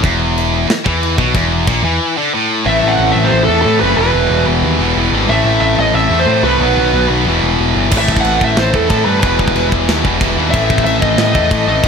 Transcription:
0.02 E1 E2, kick, china
0.38 china
0.68 muted distorted electric guitar stroke, muted picked electric bass stroke, snare, china
0.85 E2 E3, kick
1.03 china
1.17 B1 B2, kick
1.34 E1 E2, kick, china
1.67 A#1 A#2, kick, china
1.83 E2 E3
2.17 D3
2.34 A2
2.66 A1 A2 E3 A3 C4 E5
2.70 E4
2.83 A1
2.88 F#5
2.98 A1
3.12 A1 E5
3.25 C5
3.33 A1
3.44 E2 A3 A4
3.50 A2 E3 A3 C4 E4
3.62 A2 E3 A4
3.67 A3 C4 E4
3.80 F#1 A3 B4
3.85 A2 E3
3.96 E1 E2 B2 E3 G3 B3 B4
4.01 E3 E4
4.13 E1
4.30 E1
4.47 E1
4.62 D#2
4.79 E1 E2 B2 E3 G3 B3 E4
4.95 E1 E2 B2 E3 G3 B3
4.99 E4
5.12 G#1 B2 E3
5.16 E2
5.27 A1 A2 E3 A3 C4 E5
5.32 A3 E4
5.44 A1
5.61 A1 E5
5.78 A1 D#5
5.94 A1 E5
6.10 E2 A2 E3 A3 C4 E4
6.20 C5
6.26 A2 E3 A3 C4
6.30 E4
6.43 C2 E3 A3 B4
6.48 A2
6.59 B1 B2 D#3 F#3 B3 D#4
6.63 F#3 B3
6.77 B1
6.93 B1
7.10 B1
7.25 E1 E2 B2 E3 G3 B3 E4
7.30 E3
7.42 E1
7.59 E1
7.76 G1
7.89 A1 A2 E3 A3 C4, kick, crash, china
7.93 E3 A3 E4
7.98 E5
8.08 A1, kick
8.16 F#5, kick
8.24 A1, china
8.41 A1 E5, kick
8.57 A1 C5, snare, china
8.73 E2 A2 E3 A3 C4 E4 A4, kick
8.89 A2 E3 A3 C4 E4 A4, kick, china
9.05 G2 E3 A3 B4
9.10 A2
9.20 E1 E2 E3 G3 B3 B4, kick, china
9.25 B2 E3 E4
9.39 E1, kick
9.48 kick
9.56 E1, china
9.72 E1, kick
9.88 D#2, snare, china
10.02 E1 B2 E3 G3 B3 E4, kick
10.06 E2 E3
10.19 E1 E2 B2 E3 G3 B3, kick, china
10.23 E4
10.36 D#2 E2 B2 E3
10.51 A1 A2 E3 A3 C4 E4 E5, kick, china
10.56 A3
10.70 A1, kick
10.78 kick
10.84 A1 E5, china
11.01 A1 D#5, kick
11.18 A1, snare, china
11.34 E2 A2 E3 A3 C4 E4, kick
11.48 A2 E3 A3 C4, kick, china
11.52 E4
11.67 A1 E3 A3 D#5
11.71 A2
11.83 B1 B2 F#3, kick, china

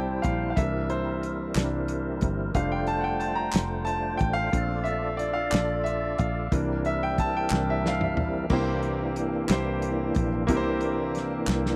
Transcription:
Already playing: C2 G3 C4 E4 C5 G5 A5 A#5
0.22 A#1 F5, kick, closed hi-hat
0.50 F5
0.56 C2 E3 G3 A#3 C4 D4 E4 A4 E5, kick, closed hi-hat
0.63 A#4
0.90 C5, closed hi-hat
1.23 closed hi-hat
1.55 C2 E3 A#3 D4, snare, clap, closed hi-hat
1.88 closed hi-hat
2.21 G1, kick, closed hi-hat
2.55 F1 G3 A3 D4 F4 C5 F5, kick, closed hi-hat
2.72 G5
2.87 A5, closed hi-hat
3.01 F#5 G5
3.20 A5, closed hi-hat
3.35 A#5
3.52 F1, snare, clap, closed hi-hat
3.85 A5, closed hi-hat
4.17 A1 G5, kick, closed hi-hat
4.33 F5
4.52 A#1 A3 C4 D4 F4 A4 D5, kick, closed hi-hat
4.84 E5, closed hi-hat
5.17 D5, closed hi-hat
5.33 F5
5.51 A#1 D5, clap, closed hi-hat
5.55 snare
5.84 E5, closed hi-hat
6.18 A#1 F5, kick, closed hi-hat
6.51 C2 E3 G3 A#3 C4 D4 E4 A#4, kick, closed hi-hat
6.85 E5, closed hi-hat
7.03 G5
7.18 A5, kick, closed hi-hat
7.37 G5
7.50 C2 E3 A#3 D4, snare, clap
7.70 E5
7.86 F5, snare
8.01 E5, mid tom
8.16 A#1, floor tom
8.49 C2 C3 E3 A#3 D4 E4 G4 C5, kick, crash
8.83 closed hi-hat
9.16 closed hi-hat
9.48 C2 A#3 E4 G4 C5, snare, clap, closed hi-hat
9.82 closed hi-hat
10.15 A#1, kick, closed hi-hat
10.47 C2 C3 E3 A#3 D4 E4 G4 A#4, kick, closed hi-hat
10.57 C5
10.81 closed hi-hat
11.15 snare, closed hi-hat
11.47 C2, snare, clap
11.66 snare

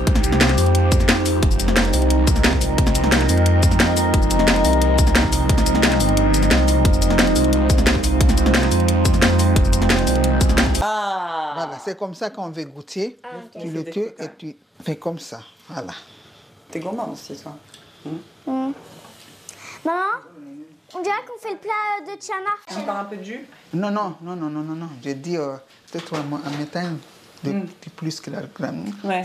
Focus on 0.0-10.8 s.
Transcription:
Already playing: C2 F3 G#3 C4 D#4 G4 C5
0.07 kick, closed hi-hat
0.15 snare, shaker
0.24 closed hi-hat, shaker
0.32 snare
0.41 snare, closed hi-hat
0.49 snare, closed hi-hat
0.58 F2, open hi-hat, shaker
0.66 closed hi-hat
0.75 closed hi-hat
0.92 kick, closed hi-hat, shaker
1.00 snare, shaker
1.09 snare, closed hi-hat
1.26 open hi-hat, shaker
1.43 F1 A#4, kick, closed hi-hat
1.51 D#5, shaker
1.60 closed hi-hat, shaker
1.68 snare
1.77 snare, closed hi-hat
1.85 closed hi-hat
1.93 C2, open hi-hat, shaker
2.02 closed hi-hat
2.10 closed hi-hat
2.27 kick, closed hi-hat, shaker
2.36 snare, shaker
2.44 snare, closed hi-hat
2.53 kick
2.61 open hi-hat, shaker
2.78 kick, closed hi-hat
2.87 snare, shaker
2.95 closed hi-hat, shaker
3.04 snare
3.12 snare, closed hi-hat
3.21 snare, closed hi-hat
3.29 F2, open hi-hat, shaker
3.38 closed hi-hat
3.46 closed hi-hat
3.63 kick, closed hi-hat, shaker
3.71 snare, shaker
3.80 snare, closed hi-hat
3.97 open hi-hat, shaker
4.14 F1, kick, closed hi-hat
4.22 shaker
4.31 closed hi-hat, shaker
4.39 snare
4.48 snare, closed hi-hat
4.56 closed hi-hat
4.65 C2, open hi-hat, shaker
4.73 closed hi-hat
4.82 closed hi-hat
4.99 kick, closed hi-hat, shaker
5.07 snare, shaker
5.15 snare, closed hi-hat
5.24 kick
5.32 open hi-hat, shaker
5.49 kick, closed hi-hat
5.58 snare, shaker
5.66 closed hi-hat, shaker
5.75 snare
5.83 snare, closed hi-hat
5.92 snare, closed hi-hat
6.00 G1, open hi-hat, shaker
6.09 closed hi-hat
6.17 closed hi-hat
6.34 closed hi-hat, shaker
6.43 snare, closed hi-hat, shaker
6.51 C2, snare, closed hi-hat
6.68 open hi-hat, shaker
6.85 F1 F4, kick, closed hi-hat
6.93 C5, shaker
7.02 closed hi-hat, shaker
7.10 snare
7.19 snare, closed hi-hat
7.27 closed hi-hat
7.36 C2, open hi-hat, shaker
7.44 closed hi-hat
7.53 closed hi-hat
7.70 kick, closed hi-hat, shaker
7.78 snare, shaker
7.87 snare, closed hi-hat
7.95 kick
8.04 open hi-hat, shaker
8.21 kick, closed hi-hat
8.29 snare, shaker
8.38 closed hi-hat, shaker
8.46 snare
8.54 snare, closed hi-hat
8.63 snare, closed hi-hat
8.71 F2, open hi-hat, shaker
8.80 closed hi-hat
8.88 closed hi-hat
9.05 kick, closed hi-hat, shaker
9.14 snare, shaker
9.22 snare, closed hi-hat
9.39 open hi-hat, shaker
9.56 F1 G#4, kick, closed hi-hat
9.65 shaker
9.73 closed hi-hat, shaker
9.82 snare
9.90 snare, closed hi-hat
9.99 closed hi-hat
10.07 C2, open hi-hat, shaker
10.15 closed hi-hat
10.24 closed hi-hat
10.41 kick, closed hi-hat, shaker
10.49 snare, shaker
10.58 snare, closed hi-hat
10.66 kick
10.75 open hi-hat, shaker

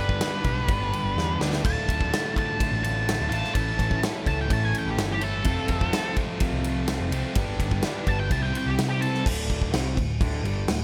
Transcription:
Already playing: G1 G2 D3 G3 B3 D4 G4
0.00 B4
0.09 kick
0.19 G3 B3 D4 G4, snare, ride
0.44 B1, kick, ride
0.67 G1 G2 D3 G3 B3 D4 G4, kick, ride
0.92 G3 B3 D4 G4, ride
1.04 G1
1.15 E2 G3 B3 D4 G4, snare
1.38 D2 G2 D3 G3 B3 D4 G4, snare
1.53 snare
1.62 D1 D2 A2 D3 A3 F4 A5, kick, ride, splash
1.88 D1 D3 A3 F4, kick, ride
2.01 kick
2.10 A2 D3 A3 F4, snare, ride
2.36 A5, kick, ride
2.59 D2 A2 D3 A3 F4, kick, ride
2.72 A1
2.83 D3 A3 F4 A5, ride
3.07 A2 D3 A3 F4, snare, ride
3.20 D1
3.30 A1 D2 A2 A3 F4 A5, ride
3.34 D3
3.44 snare
3.54 A1 A2 E3 A3 C#4 E4 A4 A5, kick, ride
3.78 A1 A3 C#4 E4 A4, kick, ride
3.91 kick
4.02 A3 C#4 E4 A4, snare, ride
4.26 C#2 A5, kick, ride
4.41 G5
4.48 A1 A2 E3 A3 C#4 E4 A4, kick, ride
4.52 A5
4.65 G#5
4.73 A3 C#4 E4 A4, ride
4.78 G5
4.86 A1
4.90 G4
4.97 G1 A3 C#4 E4 A4, snare, ride
5.12 G4
5.20 A2 E3 A3 C#4 E4 A4, ride
5.43 F1 F2 C3 F3 A3 C4 F4, kick, ride
5.67 F1 F3 A3 C4 F4, kick, ride
5.81 kick
5.91 F3 A3 C4 F4, snare, ride
6.16 kick, ride
6.40 F2 C3 F3 A3 C4 F4, kick, ride
6.53 C2
6.63 F3 A3 C4 F4, ride
6.87 F3 A3 C4 F4, snare, ride
7.00 F1
7.11 C2 F2 C3 F3 A3 C4 F4, ride
7.34 G1 G2 D3 G3 B3 D4 G4, kick, ride
7.60 G1 G3 B3 D4 G4, kick, ride
7.71 kick
7.82 G3 B3 D4 G4, snare, ride
8.07 G1 A5, kick, ride
8.20 G5
8.30 C2 C3 G3 C4 E4 G4 C5 A5, kick, ride
8.43 G5
8.53 C4 E4 G4 C5, ride
8.57 G5
8.66 C2 G4
8.76 C3 C4 E4 G4 C5, snare, ride
8.89 G4
8.99 C4 E4 G4 A4 C5, ride
9.15 snare
9.24 D1 D2 A2 D3, kick, crash
9.50 kick, crash
9.62 kick
9.72 C2 C3 G3 C4, snare, crash
9.96 D1 D2 A2, kick, crash
10.20 D1 D2 A2 D3, kick, crash
10.43 G1 G2 D3 G3, crash
10.68 D1 D2 A2, snare, crash

